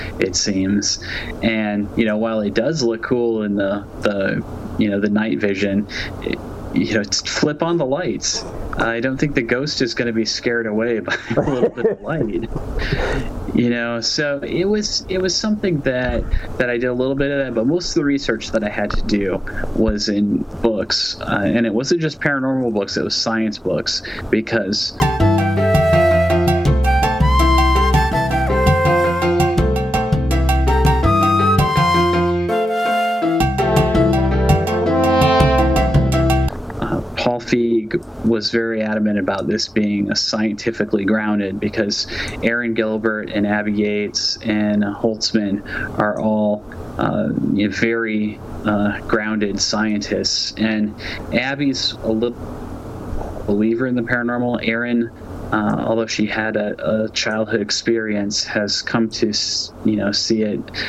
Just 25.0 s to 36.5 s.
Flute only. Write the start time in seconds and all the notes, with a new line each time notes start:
25.02 A5
25.21 A5
25.39 G5
25.57 E5
26.84 G5
27.03 A5
27.21 C6
27.94 A5
28.13 A5
28.30 G5
28.48 C5
30.68 A#5
30.86 A#5
31.05 D#6
31.59 C6
32.49 F5
32.68 F5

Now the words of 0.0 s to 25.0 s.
It seems, and you know, while it does look cool in the the you know the night vision. It, you know, flip on the lights. I don't think the ghost is going to be scared away by a little bit of light you know so it was it was something that that i did a little bit of that but most of the research that i had to do was in books uh, and it wasn't just paranormal books it was science books because